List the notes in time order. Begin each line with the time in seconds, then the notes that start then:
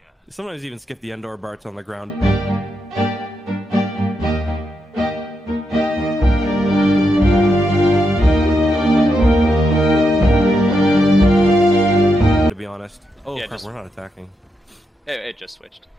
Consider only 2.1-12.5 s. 2.21 G1 G2 A#3 G4 D5, taiko
2.46 G2 A#3 G4
2.96 G2 A#3 G4 D5
3.47 G2 A#3 D4 A#4
3.72 G2 A#3 G4 D5
3.97 G2 A#3 G4
4.21 D#2 A#3 G4 D#5
4.46 D#2 A#3 G4
4.95 D#2 A#3 G4 D#5
5.47 D#2 A#3 D#4 A#4
5.71 D#2 A#3 D#4 G4 D#5
5.96 D#2 A#3 G4
6.21 G1 G2 A#3 D4 A#4 G5, taiko
6.45 G4 D5
6.70 D4 A#4 D5 G5
6.96 G4 D5
7.20 D4 F4 A#4 F5 G5, taiko
7.46 G4 D5
7.72 D4 A#4 G5
7.95 G4 D5
8.22 D#2 D#4 A#4 D#5 G5, taiko
8.45 G4 D#5
8.71 D4 D#4 A#4 D5 G5
8.96 G4 D#5
9.10 C4 C5
9.20 A#3 D#4 A#4 G5, taiko
9.45 G4 D#5
9.72 D#4 A#4 D#5 G5
9.96 G4 D#5
10.21 G1 G2 A#3 D4 A#4 G5, taiko
10.46 G4 D5
10.70 D4 A#4 D5 G5
10.97 G4 D5
11.20 D4 F4 A#4 F5 G5, taiko
11.46 G4 D5
11.70 D4 A#4 G5
11.96 G4 D5
12.20 D#2 D#4 A#4 D#5 G5, taiko
12.46 G4 D#5